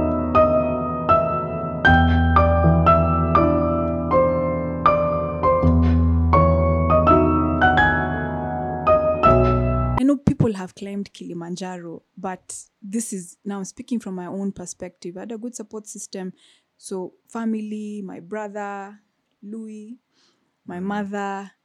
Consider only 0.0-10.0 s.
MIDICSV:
0, 0, Header, 1, 2, 480
1, 0, Start_track
1, 0, Key_signature, 4, "major"
1, 0, Tempo, 750000
1, 1206, Time_signature, 5, 2, 24, 8
1, 3124, Tempo, 736196
1, 4564, Tempo, 720288
1, 6496, End_track
2, 0, Start_track
2, 0, Title_t, "Grand piano"
2, 0, Program_c, 0, 0
2, 0, Control_c, 0, 64, 127
2, 0, Note_on_c, 0, 40, 48
2, 0, Note_on_c, 0, 52, 31
2, 0, Note_on_c, 0, 59, 31
2, 0, Note_on_c, 0, 63, 35
2, 0, Note_on_c, 0, 71, 50
2, 0, Note_on_c, 0, 73, 48
2, 0, Note_on_c, 0, 75, 56
2, 0, Note_on_c, 0, 76, 52
2, 0, Note_on_c, 0, 83, 74
2, 0, Note_on_c, 0, 85, 63
2, 0, Note_on_c, 0, 87, 67
2, 0, Note_on_c, 0, 88, 66
2, 212, Note_off_c, 0, 76, 0
2, 224, Note_off_c, 0, 87, 0
2, 224, Note_on_c, 0, 87, 66
2, 228, Note_off_c, 0, 75, 0
2, 228, Note_on_c, 0, 75, 56
2, 235, Note_off_c, 0, 88, 0
2, 685, Note_off_c, 0, 75, 0
2, 698, Note_on_c, 0, 88, 70
2, 703, Note_on_c, 0, 76, 47
2, 709, Note_off_c, 0, 87, 0
2, 1172, Note_off_c, 0, 76, 0
2, 1177, Note_off_c, 0, 59, 0
2, 1179, Note_off_c, 0, 63, 0
2, 1182, Note_on_c, 0, 91, 78
2, 1183, Note_off_c, 0, 40, 0
2, 1192, Note_on_c, 0, 79, 58
2, 1195, Note_off_c, 0, 88, 0
2, 1197, Note_on_c, 0, 40, 42
2, 1217, Control_c, 0, 64, 0
2, 1218, Note_off_c, 0, 52, 0
2, 1220, Note_off_c, 0, 73, 0
2, 1220, Note_off_c, 0, 85, 0
2, 1223, Note_off_c, 0, 71, 0
2, 1223, Note_off_c, 0, 83, 0
2, 1316, Control_c, 0, 64, 127
2, 1497, Note_off_c, 0, 79, 0
2, 1511, Note_on_c, 0, 86, 58
2, 1516, Note_off_c, 0, 91, 0
2, 1518, Note_on_c, 0, 74, 47
2, 1688, Note_on_c, 0, 52, 32
2, 1821, Note_off_c, 0, 74, 0
2, 1833, Note_on_c, 0, 88, 70
2, 1840, Note_on_c, 0, 76, 50
2, 1841, Note_off_c, 0, 86, 0
2, 2142, Note_off_c, 0, 76, 0
2, 2144, Note_on_c, 0, 86, 59
2, 2153, Note_on_c, 0, 74, 52
2, 2159, Note_on_c, 0, 62, 30
2, 2159, Note_on_c, 0, 64, 34
2, 2161, Note_off_c, 0, 88, 0
2, 2456, Note_off_c, 0, 52, 0
2, 2616, Note_off_c, 0, 74, 0
2, 2630, Note_on_c, 0, 84, 59
2, 2637, Note_off_c, 0, 86, 0
2, 2641, Note_on_c, 0, 72, 48
2, 3096, Note_off_c, 0, 72, 0
2, 3109, Note_on_c, 0, 86, 62
2, 3116, Note_off_c, 0, 84, 0
2, 3116, Note_on_c, 0, 74, 45
2, 3454, Note_off_c, 0, 74, 0
2, 3476, Note_off_c, 0, 86, 0
2, 3484, Note_on_c, 0, 84, 58
2, 3490, Note_on_c, 0, 72, 42
2, 3574, Note_off_c, 0, 64, 0
2, 3575, Note_off_c, 0, 40, 0
2, 3575, Note_off_c, 0, 62, 0
2, 3600, Note_off_c, 0, 72, 0
2, 3605, Note_off_c, 0, 84, 0
2, 3610, Note_on_c, 0, 40, 41
2, 3615, Control_c, 0, 64, 0
2, 3727, Control_c, 0, 64, 127
2, 4069, Note_on_c, 0, 85, 71
2, 4075, Note_on_c, 0, 73, 45
2, 4081, Note_on_c, 0, 52, 29
2, 4416, Note_off_c, 0, 73, 0
2, 4437, Note_on_c, 0, 87, 51
2, 4439, Note_off_c, 0, 85, 0
2, 4446, Note_on_c, 0, 75, 40
2, 4548, Note_on_c, 0, 88, 65
2, 4557, Note_on_c, 0, 76, 45
2, 4558, Note_off_c, 0, 75, 0
2, 4562, Note_off_c, 0, 87, 0
2, 4563, Note_on_c, 0, 63, 30
2, 4567, Note_on_c, 0, 66, 36
2, 4851, Note_off_c, 0, 52, 0
2, 4894, Note_off_c, 0, 76, 0
2, 4913, Note_on_c, 0, 90, 62
2, 4915, Note_off_c, 0, 88, 0
2, 4920, Note_on_c, 0, 78, 51
2, 5019, Note_on_c, 0, 92, 77
2, 5025, Note_on_c, 0, 80, 51
2, 5031, Note_off_c, 0, 78, 0
2, 5036, Note_off_c, 0, 90, 0
2, 5725, Note_off_c, 0, 80, 0
2, 5748, Note_on_c, 0, 87, 60
2, 5749, Note_off_c, 0, 92, 0
2, 5755, Note_on_c, 0, 75, 50
2, 5974, Note_off_c, 0, 63, 0
2, 5976, Note_off_c, 0, 66, 0
2, 5978, Note_off_c, 0, 40, 0
2, 5983, Note_off_c, 0, 75, 0
2, 5990, Note_on_c, 0, 88, 77
2, 5997, Note_off_c, 0, 87, 0
2, 6000, Note_on_c, 0, 76, 57
2, 6009, Note_on_c, 0, 35, 45
2, 6014, Control_c, 0, 64, 0
2, 6113, Control_c, 0, 64, 127
2, 6458, Note_off_c, 0, 76, 0
2, 6480, Note_off_c, 0, 88, 0
2, 6496, Note_off_c, 0, 35, 0
2, 6496, End_track
0, 0, End_of_file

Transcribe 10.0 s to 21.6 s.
I know people have climbed Kilimanjaro, but this is now speaking from my own perspective. I had a good support system. So, family, my brother, Louis, my mother,